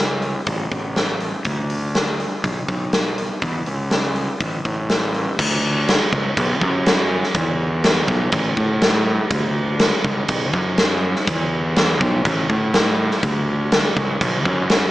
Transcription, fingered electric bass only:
Already playing: C#2
0.47 A1
0.72 A1
1.45 D2
2.44 B1
2.68 B1
3.42 E2
3.67 C#2
4.40 A1
4.65 A1
5.39 D2
6.12 C#2
6.37 B1
6.62 F#2
7.35 E2
8.08 B1
8.33 A1
8.57 A2
9.31 D2
10.04 C#2
10.29 B1
10.54 F#2
11.27 E2
12.01 B1
12.25 A1
12.50 A2
13.23 D2
13.96 C#2
14.21 B1
14.45 F#2

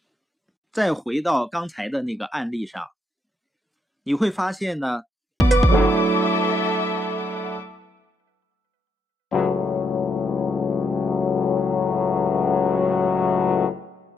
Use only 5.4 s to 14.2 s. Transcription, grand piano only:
Already playing: F#3 B3 D4 F#4
5.69 F#3 A3
5.75 D4 E4

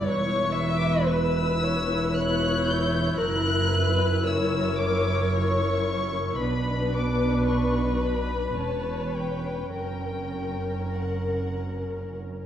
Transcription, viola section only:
0.07 E4 B4
3.19 A#4
6.39 D4 B4
8.56 C#4 C#5
9.74 A#4

